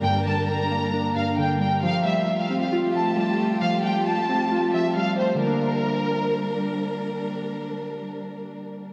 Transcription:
<<
  \new Staff \with { instrumentName = "Violin section" } { \time 4/4 \key g \minor \tempo 4 = 134 g''8 a''8 bes''4. f''8 g''8 g''8 | f''8 e''8. f''8 f''16 r8 a''8 a''8 r8 | f''8 g''8 a''4. e''8 f''8 c''8 | bes'2. r4 |
r1 | }
  \new Staff \with { instrumentName = "String section" } { \time 4/4 \key g \minor <g d' bes'>1 | <a f' g'>1~ | <a f' g'>1 | <g d' bes'>1~ |
<g d' bes'>1 | }
  \new Staff \with { instrumentName = "Synth keys" } { \clef bass \time 4/4 \key g \minor <g, d g d'>8 d4 bes8 d'8 g,8 d8 g8 | f8 g4 c'8 f'8 f8 g8 a8 | f8 g4 c'8 f'8 f8 g8 a8 | <d g bes d'>1~ |
<d g bes d'>1 | }
>>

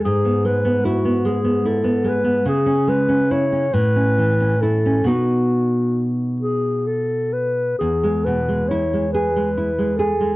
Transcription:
<<
  \new Staff \with { instrumentName = "Clarinet" } { \time 6/8 \key e \major \tempo 4. = 46 gis'8 b'8 fis'8 gis'8 a'8 b'8 | gis'8 b'8 cis''8 b'4 a'8 | fis'4 r8 gis'8 a'8 b'8 | gis'8 b'8 cis''8 b'4 a'8 | }
  \new Staff \with { instrumentName = "Nylon-string guitar" } { \time 6/8 \key e \major gis,16 b16 gis16 b16 e'16 b16 gis16 b16 e'16 b16 gis16 b16 | cis16 cis'16 gis16 cis'16 e'16 cis'16 a,16 cis'16 e16 cis'16 e'16 cis'16 | <b, b dis'>2. | e,16 gis16 b,16 gis16 e'16 gis16 gis'16 gis16 e'16 gis16 gis'16 gis16 | }
>>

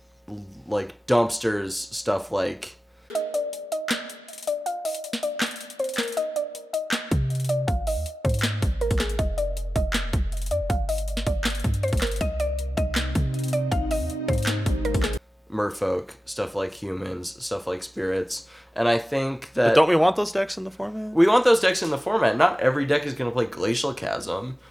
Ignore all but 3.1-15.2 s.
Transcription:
<<
  \new Staff \with { instrumentName = "Synth pluck" } { \time 4/4 \key c \minor \tempo 4 = 159 ees''8 d''4 ees''2 d''8 | f''8 ees''4 d''4. c''8 bes'8 | ees''8 d''4 ees''2 d''8 | f''8 ees''4 c''4. bes'8 aes'8 |
ees''8 d''4 ees''2 d''8 | f''8 ees''4 d''4. c''8 bes'8 | ees''8 d''4 ees''2 d''8 | f''8 ees''4 c''4. bes'8 aes'8 | }
  \new Staff \with { instrumentName = "Ambient pad" } { \time 4/4 \key c \minor r1 | r1 | r1 | r1 |
r1 | r1 | <c c' ees'>1 | <aes g' c''>1 | }
  \new Staff \with { instrumentName = "808-style bass" } { \clef bass \time 4/4 \key c \minor r1 | r1 | r2 r8 c4. | aes,,8. ees,16 r8 aes,4 aes,,8. aes,,8. |
f,,4. f,,8. ees,,16 f,,4 f,16 f,,16 | g,,4. g,,4 g,8. g,,8. | c,4. c,4 c4. | aes,,8. ees,16 r8 aes,4 aes,,8. aes,,8. | }
  \new DrumStaff \with { instrumentName = "Drums" } \drummode { \time 4/4 hh8 hh8 hh8 hh8 <hc hh sn>8 hh8 hh32 hh32 hh32 hh32 hh8 | hh8 <hh hho>16 hh16 hh16 sn16 hh8 <hc hh sn>32 hh32 hh32 hh32 hh16 hh16 hh32 hh32 hh32 hh32 <hc sn>32 hh32 hh32 hh32 | hh8 hh8 hh8 hh8 <hc hh sn>8 <hh bd>8 hh32 hh32 hh32 hh32 hh8 | <hh bd>8 hho8 hh8 <hh bd>32 hh32 hh32 hh32 <hc hh sn>8 <hh bd>8 hh16 <hh bd>16 <hc hh sn>16 hh16 |
<hh bd>8 hh8 hh8 <hh bd>8 <hc hh sn>8 <hh bd>8 hh32 hh32 hh32 hh32 hh8 | <hh bd>8 <hh hho>16 hh16 hh16 sn16 <hh bd>8 <hc hh sn>32 hh32 hh32 hh32 <hh bd>16 hh16 hh32 hh32 <hh bd>32 hh32 <hc sn>32 hh32 hh32 hh32 | <hh bd>8 hh8 hh8 <hh bd>8 <hc hh sn>8 <hh bd>8 hh32 hh32 hh32 hh32 hh8 | <hh bd>8 hho8 hh8 <hh bd>32 hh32 hh32 hh32 <hc hh sn>8 <hh bd>8 hh16 <hh bd>16 <hc hh sn>16 hh16 | }
>>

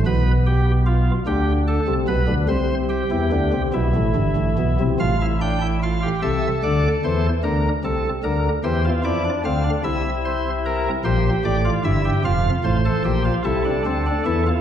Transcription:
<<
  \new Staff \with { instrumentName = "Pipe organ" } { \time 12/8 \key f \major \tempo 4. = 50 << { r1. | f''8 g''8 f''8 e''8 d''8 c''8 r8 a'8 bes'8 c''8 d''8 f''8 | e''8 c''8 bes'8 c''8 d''8 e''8 f''8 c''4 a'4. | } \\ { b'8 g'8 f'8 g'8 a'8 b'8 c''8 g'4 e'4. | f'16 e'16 d'16 e'16 f'16 g'16 a'4. bes'4. g'16 f'16 e'16 d'16 c'16 d'16 | e'4. g'8. f'16 e'16 g'16 f'8. a'16 g'16 f'16 e'16 d'16 c'16 d'16 e'16 f'16 | } >> }
  \new Staff \with { instrumentName = "Pipe organ" } { \clef bass \time 12/8 \key f \major <b,, b,>4. <d, d>8. <c, c>16 <b,, b,>16 <d, d>16 <c, c>8. <e, e>16 <d, d>16 <c, c>16 <b,, b,>16 <a,, a,>16 <g,, g,>16 <a,, a,>16 <b,, b,>16 <c, c>16 | <a,, a,>4. <c, c>8 <d, d>8 <e, e>8 <d, d>8 <c, c>8 <d, d>8 <e, e>8 <f, f>8 <d, d>8 | <c, c>4. <bes,, bes,>8 <a,, a,>8 <g,, g,>8 <f,, f,>8 <a,, a,>8 <bes,, bes,>8 <c, c>8 <d, d>8 <e, e>8 | }
>>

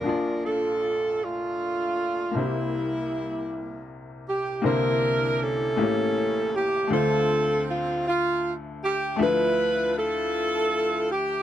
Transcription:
<<
  \new Staff \with { instrumentName = "Saxophone section" } { \time 6/8 \key c \mixolydian \tempo 4. = 52 << { bes'8 a'4 f'4. | e'2 r8 g'8 | bes'4 a'4. g'8 | a'4 f'8 f'8 r8 g'8 |
b'4 a'4. g'8 | } \\ { <d' f'>8 <d' f'>4 <a d'>4. | <g bes>2 r4 | <d' e'>4 <des' e'>4. r8 | <c' f'>4. r4. |
<e' f'>4 <e' f'>4. r8 | } >> }
  \new Staff \with { instrumentName = "Upright piano" } { \time 6/8 \key c \mixolydian <bes,, bes, d' f' d'' a''>2. | <c, c bes d' e' g' c''>2. | <c, c d bes e' c''>4. <a,, a, a bes cis' g'>4. | <d, d a d' f' c''>2. |
<d, d f a b' e''>2. | }
>>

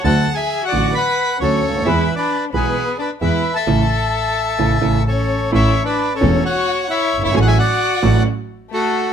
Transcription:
<<
  \new Staff \with { instrumentName = "Bandoneon" } { \time 4/4 \key a \major \tempo 4 = 132 << { \tuplet 3/2 { a''4 gis''8~ gis''8 fis''4 } b''4 cis''4 | \tuplet 3/2 { e''4 d''8~ } d''16. r32 b'4 d''8 e''8. a''16~ | a''2. cis''4 | \tuplet 3/2 { e''4 d''8~ d''8 cis''4 } fis''4 e''8. e''16 |
gis''32 fis''32 gis''16 fis''4. r4 a'4 | } \\ { \tuplet 3/2 { fis''4 e''8~ e''8 d''4 } fis''4 a'4 | \tuplet 3/2 { b'4 b'8~ } b'16 r16 gis'4 b'8 b'8. e''16~ | e''2. a'4 | \tuplet 3/2 { cis''4 b'8~ b'8 a'4 } cis''4 cis''8. cis''16 |
cis''16 e''16 d''4. r4 fis'4 | } >> }
  \new Staff \with { instrumentName = "Violin" } { \time 4/4 \key a \major \tuplet 3/2 { a'4 gis'8~ gis'8 fis'4 } b'4 cis'4 | \tuplet 3/2 { e'4 d'8~ } d'16. r32 b4 d'8 e'8. a'16~ | a'2. cis'4 | \tuplet 3/2 { e'4 d'8~ d'8 cis'4 } fis'4 e'8. e'16 |
gis'32 fis'32 gis'16 fis'4. r4 a4 | }
  \new Staff \with { instrumentName = "Grand piano" } { \clef bass \time 4/4 \key a \major <d, d fis a fis'>8 r4 <a,, a, d fis a fis'>8 r4 <d, d fis a fis'>8 r32 cis,32 d,32 dis,32 | <e, e gis b gis'>8 r4 <b,, b, e gis b gis'>8 r4 <e, e gis b gis'>8 r8 | <cis e a>8 r4. <cis e a>8 <cis e a>8 r4 | <a,, a, e a cis' a'>8 r4 <e,, e, e a cis' a'>8 r4. r32 fis,,32 g,,32 gis,,32 |
<a,, a, fis a cis' a'>8 r4 <a,, a, fis a cis' a'>8 r2 | }
  \new Staff \with { instrumentName = "Double bass" } { \clef bass \time 4/4 \key a \major d,8 r4 a,,8 r4 d,8 d,8 | e,8 r4 b,,8 r4 e,8 r8 | a,,8 r4. a,,8 a,,8 r4 | a,,8 r4 e,,8 r4. g,,8 |
a,,8 r4 a,,8 r2 | }
>>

